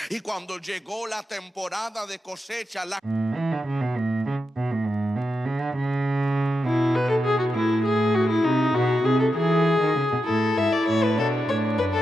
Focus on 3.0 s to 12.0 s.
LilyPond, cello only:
\new Staff \with { instrumentName = "Cello" } { \clef bass \time 6/8 \key a \major \tempo 4. = 67 a,8 e16 d16 cis16 b,16 a,8 cis8 b,16 a,16 | gis,8 b,8 cis16 d16 cis4. | b,4. a,4. | bis,8 b,8 bis,8 e8. dis16 cis16 b,16 |
a,8 gis,8 a,8 b,8 a,8 fis,8 | }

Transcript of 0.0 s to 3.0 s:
Y cuando llegó la temporada de cosecha, la